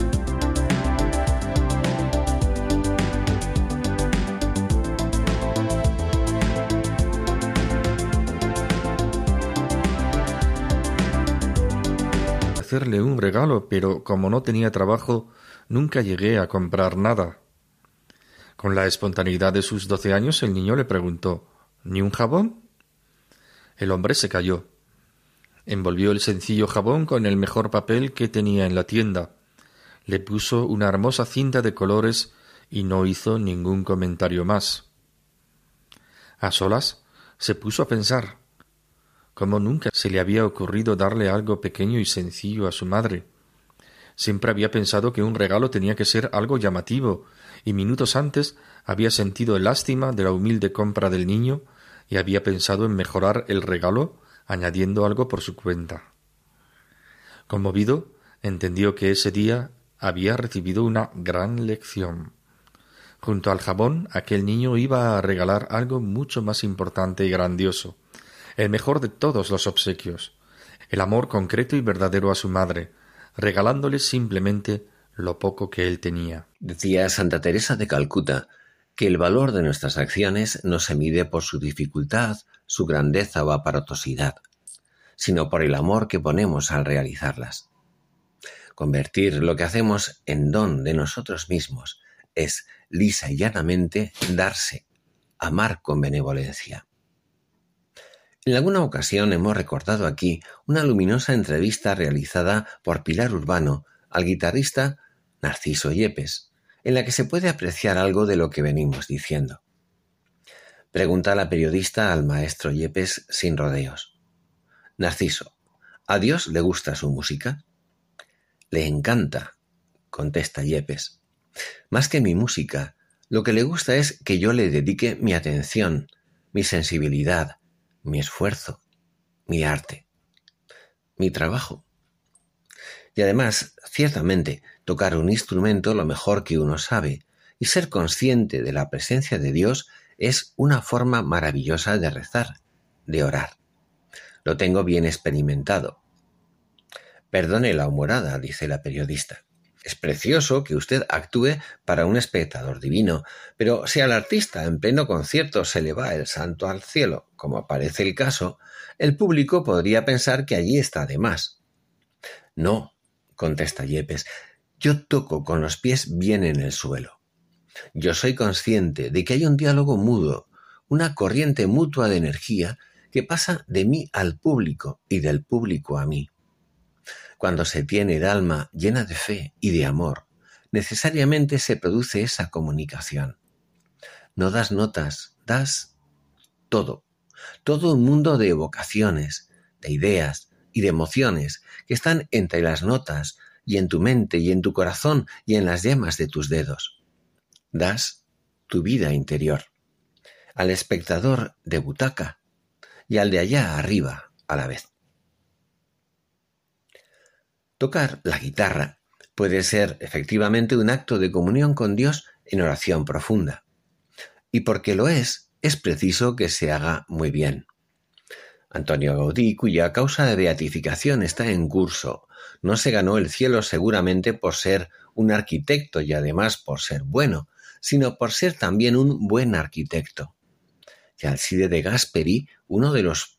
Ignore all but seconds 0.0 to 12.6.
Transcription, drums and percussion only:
0.13 kick, closed hi-hat, cabasa
0.27 closed hi-hat, cabasa
0.42 closed hi-hat
0.56 closed hi-hat, cabasa
0.70 snare, closed hi-hat, cabasa
0.84 closed hi-hat, cabasa
0.99 closed hi-hat
1.13 closed hi-hat, cabasa
1.27 kick, closed hi-hat, cabasa
1.42 closed hi-hat, cabasa
1.56 kick, closed hi-hat
1.70 closed hi-hat, cabasa
1.84 snare, closed hi-hat, cabasa
1.99 closed hi-hat, cabasa
2.13 closed hi-hat
2.27 closed hi-hat, cabasa
2.42 kick, closed hi-hat, cabasa
2.56 closed hi-hat, cabasa
2.70 closed hi-hat
2.84 closed hi-hat, cabasa
2.99 snare, closed hi-hat, cabasa
3.13 closed hi-hat, cabasa
3.27 kick, snare, closed hi-hat
3.42 closed hi-hat, cabasa
3.56 kick, closed hi-hat, cabasa
3.70 closed hi-hat, cabasa
3.84 closed hi-hat
3.99 closed hi-hat, cabasa
4.13 snare, closed hi-hat, cabasa
4.27 closed hi-hat, cabasa
4.42 closed hi-hat
4.56 closed hi-hat, cabasa
4.70 kick, closed hi-hat, cabasa
4.84 closed hi-hat, cabasa
4.99 closed hi-hat
5.13 closed hi-hat, cabasa
5.27 snare, closed hi-hat, cabasa
5.42 closed hi-hat, cabasa
5.56 closed hi-hat
5.70 closed hi-hat, cabasa
5.84 kick, closed hi-hat, cabasa
5.99 closed hi-hat, cabasa
6.13 kick, closed hi-hat
6.27 closed hi-hat, cabasa
6.42 snare, closed hi-hat, cabasa
6.56 closed hi-hat, cabasa
6.70 closed hi-hat
6.84 closed hi-hat, cabasa
6.99 kick, closed hi-hat, cabasa
7.13 closed hi-hat, cabasa
7.27 closed hi-hat
7.42 closed hi-hat, cabasa
7.56 snare, closed hi-hat, cabasa
7.70 closed hi-hat, cabasa
7.84 kick, snare, closed hi-hat
7.99 closed hi-hat, cabasa
8.13 kick, closed hi-hat, cabasa
8.27 closed hi-hat, cabasa
8.42 closed hi-hat
8.56 closed hi-hat, cabasa
8.70 snare, closed hi-hat, cabasa
8.84 closed hi-hat, cabasa
8.99 closed hi-hat
9.13 closed hi-hat, cabasa
9.27 kick, closed hi-hat, cabasa
9.42 closed hi-hat, cabasa
9.56 closed hi-hat
9.70 closed hi-hat, cabasa
9.84 snare, closed hi-hat, cabasa
9.99 closed hi-hat, cabasa
10.13 closed hi-hat
10.27 closed hi-hat, cabasa
10.42 kick, closed hi-hat, cabasa
10.56 closed hi-hat, cabasa
10.70 kick, closed hi-hat
10.84 closed hi-hat, cabasa
10.99 snare, closed hi-hat, cabasa
11.13 closed hi-hat, cabasa
11.27 closed hi-hat
11.42 closed hi-hat, cabasa
11.56 kick, closed hi-hat, cabasa
11.70 closed hi-hat, cabasa
11.84 closed hi-hat
11.99 closed hi-hat, cabasa
12.13 snare, closed hi-hat, cabasa
12.27 closed hi-hat, cabasa
12.42 kick, snare, closed hi-hat
12.56 closed hi-hat, cabasa

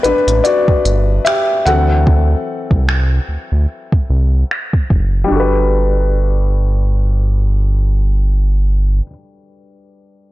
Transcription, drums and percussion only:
0.04 closed hi-hat
0.28 closed hi-hat
0.45 closed hi-hat
0.68 kick
0.85 closed hi-hat
1.26 finger snap, closed hi-hat
1.67 closed hi-hat
2.07 kick
2.71 kick
2.89 finger snap
3.92 kick
4.51 finger snap
4.73 kick
4.90 kick

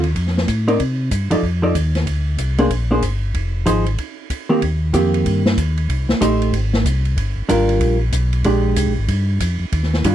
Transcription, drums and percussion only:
0.04 ride
0.16 kick, ride
0.27 snare
0.37 snare
0.48 kick, hi-hat pedal, ride
0.68 ride
0.80 kick, ride
1.11 kick, hi-hat pedal, ride
1.31 ride
1.43 kick
1.75 kick, hi-hat pedal, ride
1.95 snare, ride
2.07 kick, ride
2.38 kick, hi-hat pedal, ride
2.58 ride
2.70 kick, ride
3.02 kick, hi-hat pedal, ride
3.34 kick, ride
3.66 kick, hi-hat pedal, ride
3.86 ride
3.98 kick, ride
4.30 kick, hi-hat pedal, ride
4.62 kick, ride
4.94 kick, hi-hat pedal, ride
5.14 ride
5.26 kick, ride
5.46 snare
5.58 kick, hi-hat pedal, ride
5.77 ride
5.89 kick, ride
6.09 snare
6.21 kick, hi-hat pedal, ride
6.42 ride
6.53 kick, ride
6.73 snare
6.85 kick, hi-hat pedal, ride
7.05 ride
7.17 kick, ride
7.49 kick, hi-hat pedal, ride
7.69 ride
7.81 kick, ride
8.12 kick, hi-hat pedal, ride
8.33 ride
8.44 kick, ride
8.76 kick, hi-hat pedal, ride
9.08 kick, ride
9.40 kick, hi-hat pedal, ride
9.72 kick, ride
9.83 snare
9.94 snare
10.04 kick, hi-hat pedal, ride

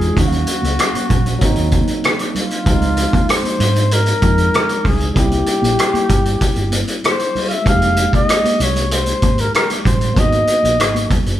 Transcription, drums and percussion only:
0.01 closed hi-hat
0.16 kick, closed hi-hat, muted conga, low conga
0.32 closed hi-hat, muted conga
0.47 closed hi-hat
0.62 closed hi-hat, high conga
0.79 cross-stick, closed hi-hat, muted conga
0.94 closed hi-hat, high conga
1.09 kick, closed hi-hat, low conga
1.26 closed hi-hat
1.41 kick, closed hi-hat
1.56 closed hi-hat, muted conga
1.71 kick, closed hi-hat, high conga
1.87 closed hi-hat
2.04 cross-stick, closed hi-hat
2.19 cross-stick, closed hi-hat
2.35 closed hi-hat, low conga
2.50 closed hi-hat
2.66 kick, closed hi-hat, low conga
2.82 closed hi-hat, muted conga
2.97 closed hi-hat
3.13 kick, closed hi-hat, high conga
3.29 cross-stick, closed hi-hat, muted conga
3.44 closed hi-hat, high conga
3.59 closed hi-hat, low conga
3.76 closed hi-hat
3.91 closed hi-hat
4.06 closed hi-hat, muted conga
4.22 kick, closed hi-hat, high conga
4.38 closed hi-hat
4.53 cross-stick, closed hi-hat, muted conga
4.69 closed hi-hat, muted conga
4.85 kick, open hi-hat, low conga
5.00 closed hi-hat
5.15 kick, closed hi-hat, low conga
5.31 closed hi-hat, muted conga
5.46 closed hi-hat
5.62 closed hi-hat, high conga
5.79 cross-stick, closed hi-hat, muted conga
5.94 closed hi-hat, muted conga, high conga
6.09 kick, closed hi-hat, low conga
6.25 closed hi-hat
6.41 kick, closed hi-hat, muted conga
6.56 closed hi-hat, muted conga
6.72 closed hi-hat, high conga
6.87 closed hi-hat
7.04 cross-stick, closed hi-hat, high conga
7.19 closed hi-hat
7.35 open hi-hat, low conga
7.50 closed hi-hat
7.66 kick, closed hi-hat, low conga
7.82 closed hi-hat, muted conga
7.96 closed hi-hat
8.13 kick, closed hi-hat, high conga
8.29 cross-stick, closed hi-hat
8.44 closed hi-hat, muted conga, high conga
8.60 closed hi-hat, low conga
8.76 closed hi-hat
8.91 closed hi-hat, muted conga
9.06 closed hi-hat, muted conga
9.22 kick, closed hi-hat, high conga
9.38 closed hi-hat
9.54 cross-stick, closed hi-hat
9.70 cross-stick, closed hi-hat, muted conga
9.85 kick, closed hi-hat, low conga
10.01 closed hi-hat
10.16 kick, closed hi-hat, low conga
10.32 closed hi-hat, muted conga
10.47 closed hi-hat
10.63 closed hi-hat, high conga
10.80 cross-stick, closed hi-hat
10.95 closed hi-hat, muted conga, high conga
11.09 kick, closed hi-hat, low conga
11.26 closed hi-hat

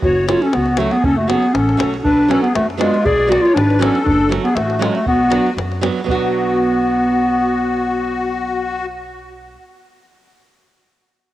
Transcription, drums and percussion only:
0.02 davul low
0.29 davul high
0.42 davul high
0.53 davul high
0.66 davul high
0.77 davul high
0.91 davul high
1.04 davul low
1.29 davul high
1.42 davul high
1.55 davul high
1.69 davul high
1.80 davul high
1.94 davul high
2.05 davul low
2.31 davul high
2.44 davul high
2.55 davul high
2.70 davul high
2.81 davul high
2.94 davul high
3.07 davul low
3.32 davul high
3.46 davul high
3.57 davul high
3.70 davul high
3.83 davul high
3.95 davul high
4.07 davul low
4.32 davul high
4.45 davul high
4.57 davul high
4.70 davul high
4.82 davul high
4.95 davul high
5.07 davul low
5.32 davul high
5.47 davul high
5.58 davul high
5.72 davul high
5.83 davul high
6.08 davul low

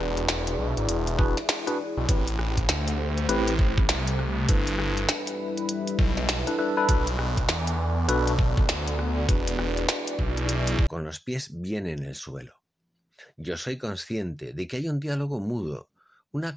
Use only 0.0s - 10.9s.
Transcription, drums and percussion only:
0.17 closed hi-hat
0.29 cross-stick, snare, closed hi-hat
0.47 closed hi-hat
0.77 closed hi-hat
0.89 closed hi-hat
1.07 closed hi-hat
1.19 kick
1.37 snare, closed hi-hat
1.49 snare, closed hi-hat
1.67 closed hi-hat
2.09 kick, closed hi-hat
2.28 closed hi-hat
2.39 cross-stick
2.57 kick, closed hi-hat
2.69 snare, closed hi-hat
2.88 closed hi-hat
3.18 closed hi-hat
3.29 closed hi-hat
3.48 closed hi-hat
3.59 kick
3.78 kick
3.89 snare, closed hi-hat
4.07 closed hi-hat
4.19 cross-stick
4.49 kick, closed hi-hat
4.67 closed hi-hat
4.79 cross-stick
4.97 closed hi-hat
5.09 cross-stick, snare, closed hi-hat
5.27 closed hi-hat
5.58 closed hi-hat
5.69 closed hi-hat
5.88 closed hi-hat
5.99 kick
6.17 snare
6.29 snare, closed hi-hat
6.47 closed hi-hat
6.89 kick, closed hi-hat
7.07 closed hi-hat
7.19 cross-stick
7.37 kick, closed hi-hat
7.49 snare
7.67 closed hi-hat
8.09 closed hi-hat
8.27 closed hi-hat
8.39 kick
8.57 kick
8.69 snare, closed hi-hat
8.88 closed hi-hat
8.99 cross-stick
9.29 kick, closed hi-hat
9.48 closed hi-hat
9.59 cross-stick
9.77 closed hi-hat
9.89 cross-stick, snare, closed hi-hat
10.08 closed hi-hat
10.19 kick
10.37 closed hi-hat
10.49 closed hi-hat
10.67 closed hi-hat
10.79 kick

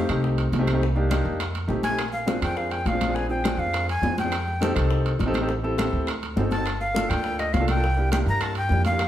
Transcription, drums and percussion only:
0.09 high bongo, high conga, high timbale, claves
0.24 high bongo, high conga
0.38 high bongo, high conga, high timbale
0.53 high bongo, low bongo, high conga, high timbale, low timbale
0.67 high conga, high timbale, claves
0.82 high bongo, high conga
0.96 high bongo, high conga
1.11 high bongo, high conga, high timbale, claves
1.25 high bongo, high conga
1.40 high bongo, high conga, high timbale, claves
1.55 high bongo, high conga, high timbale
1.69 high bongo, low bongo, high conga
1.83 high conga, high timbale
1.99 high bongo, high conga, high timbale, claves
2.13 high bongo, high conga
2.28 high bongo, high conga, high timbale
2.42 high bongo, high conga, high timbale, claves
2.57 high bongo, high conga
2.71 high bongo, high conga, high timbale
2.86 high bongo, low bongo, high conga, high timbale
3.01 high conga, high timbale, claves
3.16 high bongo, high conga
3.31 high bongo, high conga
3.44 high bongo, high conga, high timbale, claves
3.59 high bongo, high conga
3.73 high bongo, high conga, high timbale, claves
3.89 high bongo, high conga, high timbale
4.03 high bongo, low bongo, high conga, low timbale
4.18 high conga, high timbale
4.32 high bongo, high conga, high timbale, claves
4.47 high bongo, high conga
4.62 high bongo, high conga, high timbale
4.76 high bongo, high conga, high timbale, claves
4.91 high bongo, high conga
5.05 high bongo, high conga, high timbale
5.19 high bongo, low bongo, high conga, high timbale
5.34 high conga, high timbale, claves
5.49 high bongo, high conga
5.64 high bongo, high conga
5.78 high bongo, high conga, high timbale, claves
5.93 high bongo, high conga
6.07 high bongo, high conga, high timbale, claves
6.22 high bongo, high conga, high timbale
6.37 high bongo, low bongo, high conga, low timbale
6.51 high conga, high timbale
6.66 high bongo, high conga, high timbale, claves
6.81 high bongo, high conga
6.95 high bongo, high conga, high timbale
7.10 high bongo, high conga, high timbale, claves
7.24 high bongo, high conga
7.39 high bongo, high conga, high timbale
7.54 high bongo, low bongo, high conga, high timbale, low timbale
7.68 high conga, high timbale, claves
7.84 high bongo, high conga
7.97 high bongo, high conga
8.12 high bongo, high conga, high timbale, claves
8.27 high bongo, high conga
8.41 high bongo, high conga, high timbale, claves
8.55 high bongo, high conga, high timbale
8.69 high bongo, low bongo, high conga
8.85 high conga, high timbale
8.99 high bongo, high conga, high timbale, claves

